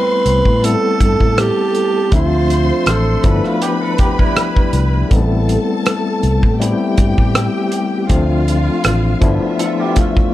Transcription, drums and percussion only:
0.26 closed hi-hat medium
0.45 kick medium
0.64 closed hi-hat medium
1.00 kick medium
1.00 closed hi-hat medium
1.20 kick medium
1.38 cross-stick medium
1.38 closed hi-hat medium
1.75 closed hi-hat soft
2.12 kick loud
2.12 closed hi-hat medium
2.50 closed hi-hat medium
2.86 cross-stick medium
2.86 closed hi-hat medium
3.24 kick medium
3.24 closed hi-hat medium
3.44 cross-stick soft
3.62 closed hi-hat medium
3.98 kick medium
3.98 closed hi-hat medium
4.19 kick medium
4.36 cross-stick loud
4.36 closed hi-hat medium
4.56 kick medium
4.73 closed hi-hat medium
5.11 kick loud
5.11 closed hi-hat medium
5.49 closed hi-hat medium
5.86 cross-stick loud
5.86 closed hi-hat medium
6.23 closed hi-hat soft
6.43 kick medium
6.62 closed hi-hat medium
6.98 kick medium
6.98 closed hi-hat medium
7.18 kick medium
7.35 cross-stick medium
7.35 closed hi-hat medium
7.72 closed hi-hat medium
8.09 kick medium
8.09 closed hi-hat medium
8.48 closed hi-hat medium
8.84 cross-stick medium
8.84 closed hi-hat medium
9.22 kick medium
9.22 closed hi-hat medium
9.59 closed hi-hat medium
9.96 kick medium
9.96 closed hi-hat medium
10.17 kick medium

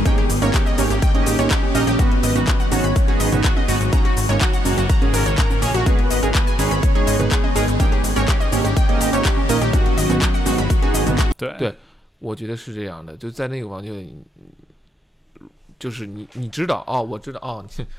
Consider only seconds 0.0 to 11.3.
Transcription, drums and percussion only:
0.05 kick loud
0.05 closed hi-hat medium
0.05 high conga loud
0.05 shaker soft
0.18 closed hi-hat soft
0.30 open hi-hat loud
0.30 shaker medium
0.42 closed hi-hat medium
0.42 high conga medium
0.42 shaker soft
0.54 kick loud
0.54 clap loud
0.54 closed hi-hat medium
0.54 shaker soft
0.66 shaker soft
0.78 open hi-hat loud
0.78 high conga loud
0.78 shaker medium
0.90 closed hi-hat medium
0.90 shaker soft
1.02 kick loud
1.02 closed hi-hat medium
1.02 shaker soft
1.15 closed hi-hat soft
1.15 high conga medium
1.26 open hi-hat loud
1.26 shaker medium
1.39 closed hi-hat medium
1.39 shaker soft
1.51 kick loud
1.51 clap loud
1.51 closed hi-hat medium
1.51 shaker soft
1.63 high conga loud
1.75 open hi-hat loud
1.75 shaker medium
1.87 closed hi-hat medium
1.87 shaker soft
1.99 kick loud
1.99 closed hi-hat medium
1.99 high conga medium
1.99 shaker soft
2.11 closed hi-hat soft
2.23 open hi-hat loud
2.23 shaker medium
2.36 closed hi-hat soft
2.36 high conga medium
2.36 shaker soft
2.47 kick loud
2.47 clap loud
2.47 closed hi-hat medium
2.47 shaker soft
2.60 shaker soft
2.72 open hi-hat loud
2.72 high conga loud
2.72 shaker medium
2.84 closed hi-hat soft
2.84 shaker soft
2.96 kick loud
2.96 closed hi-hat medium
2.96 shaker soft
3.08 closed hi-hat soft
3.08 high conga medium
3.20 open hi-hat loud
3.20 shaker medium
3.32 closed hi-hat medium
3.32 mid tom medium
3.32 shaker soft
3.44 kick loud
3.44 clap loud
3.44 closed hi-hat medium
3.44 shaker soft
3.57 high conga loud
3.68 open hi-hat loud
3.68 shaker medium
3.81 closed hi-hat soft
3.81 shaker soft
3.93 kick loud
3.93 closed hi-hat medium
3.93 high conga medium
3.93 shaker soft
4.05 closed hi-hat soft
4.17 open hi-hat loud
4.17 shaker medium
4.29 closed hi-hat soft
4.29 high conga medium
4.29 shaker soft
4.41 kick loud
4.41 clap loud
4.41 closed hi-hat medium
4.41 shaker soft
4.53 closed hi-hat soft
4.53 shaker soft
4.65 open hi-hat loud
4.65 high conga medium
4.65 shaker medium
4.78 closed hi-hat soft
4.78 shaker soft
4.90 kick loud
4.90 closed hi-hat medium
4.90 shaker soft
5.02 closed hi-hat soft
5.02 high conga medium
5.14 open hi-hat loud
5.14 shaker medium
5.26 closed hi-hat medium
5.26 shaker soft
5.38 kick loud
5.38 clap loud
5.38 closed hi-hat medium
5.38 shaker soft
5.50 high conga loud
5.50 shaker soft
5.62 open hi-hat loud
5.62 shaker medium
5.74 closed hi-hat medium
5.74 shaker soft
5.86 kick loud
5.86 closed hi-hat medium
5.86 high conga medium
5.86 shaker soft
5.99 closed hi-hat soft
6.11 open hi-hat loud
6.11 shaker medium
6.23 closed hi-hat soft
6.23 high conga medium
6.23 shaker soft
6.35 kick loud
6.35 clap loud
6.35 closed hi-hat medium
6.35 shaker soft
6.47 shaker soft
6.59 open hi-hat loud
6.59 high conga medium
6.59 shaker medium
6.71 closed hi-hat soft
6.71 shaker soft
6.83 kick loud
6.83 closed hi-hat medium
6.83 shaker soft
6.95 closed hi-hat soft
6.95 high conga medium
7.07 open hi-hat loud
7.07 shaker medium
7.20 closed hi-hat medium
7.20 mid tom medium
7.20 shaker soft
7.31 kick loud
7.31 clap loud
7.31 closed hi-hat medium
7.31 shaker soft
7.44 high conga medium
7.56 open hi-hat loud
7.56 shaker medium
7.68 closed hi-hat medium
7.68 shaker soft
7.80 kick loud
7.80 closed hi-hat medium
7.80 high conga medium
7.80 shaker soft
7.92 closed hi-hat soft
8.04 open hi-hat loud
8.04 shaker medium
8.16 closed hi-hat soft
8.16 high conga medium
8.16 shaker soft
8.28 kick loud
8.28 clap loud
8.28 closed hi-hat medium
8.28 shaker soft
8.41 shaker soft
8.52 open hi-hat loud
8.52 high conga medium
8.52 shaker medium
8.65 closed hi-hat medium
8.65 shaker soft
8.77 kick loud
8.77 closed hi-hat medium
8.77 shaker soft
8.89 closed hi-hat soft
8.89 high conga medium
9.01 open hi-hat loud
9.01 shaker medium
9.13 closed hi-hat medium
9.13 shaker soft
9.25 kick loud
9.25 clap loud
9.25 closed hi-hat medium
9.25 shaker soft
9.37 high conga medium
9.49 open hi-hat loud
9.49 shaker medium
9.62 closed hi-hat medium
9.62 shaker soft
9.73 kick loud
9.73 closed hi-hat medium
9.73 high conga medium
9.73 shaker soft
9.86 closed hi-hat soft
9.98 open hi-hat loud
9.98 shaker medium
10.10 closed hi-hat medium
10.10 high conga medium
10.10 shaker soft
10.22 kick loud
10.22 clap loud
10.22 closed hi-hat medium
10.22 shaker soft
10.34 shaker soft
10.46 open hi-hat loud
10.46 high conga medium
10.46 shaker medium
10.58 closed hi-hat medium
10.58 shaker soft
10.70 kick loud
10.70 closed hi-hat medium
10.70 shaker soft
10.82 closed hi-hat soft
10.82 high conga medium
10.94 open hi-hat loud
10.94 shaker medium
11.07 closed hi-hat medium
11.07 mid tom medium
11.07 shaker soft
11.19 kick loud
11.19 clap loud
11.19 closed hi-hat medium
11.19 shaker soft

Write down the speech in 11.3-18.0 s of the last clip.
对对，我觉得是这样的。就在那个环境里，就是你你知道哦，我知道哦，